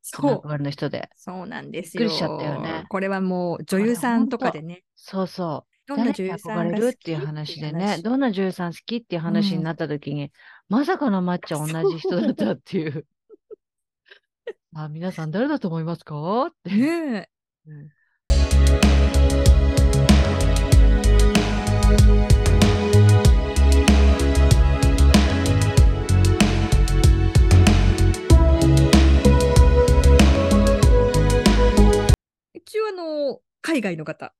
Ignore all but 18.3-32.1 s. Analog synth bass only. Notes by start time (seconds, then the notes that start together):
Already playing: C#2
18.51 C#2
18.83 C#2
19.14 C#2
19.30 C#2
19.46 C#2
19.77 C#2
19.93 C#2
20.09 C#2
20.41 G#1
20.72 G#1
21.04 G#1
21.35 G#1
21.67 G#1
21.83 G#1
21.98 G#1
22.30 G#1
22.46 G#1
22.62 G#1
22.93 G#2
23.25 C#2
23.56 C#2
23.88 C#2
24.19 C#2
24.35 C#2
24.51 C#2
24.83 C#2
24.98 C#2
25.14 C#2
25.46 G#1
25.77 F#1
26.09 F#1
26.40 F#1
26.72 F#1
26.88 F#1
27.04 F#1
27.35 F#1
27.51 F#1
27.67 F#1
27.98 F#1
28.30 C#2
28.61 C#2
28.93 C#2
29.25 C#2
29.40 C#2
29.56 C#2
29.88 C#2
30.04 C#2
30.19 C#2
30.51 G#1
30.83 G#1
31.14 G#1
31.46 G#1
31.77 G#1
31.93 G#1
32.09 G#1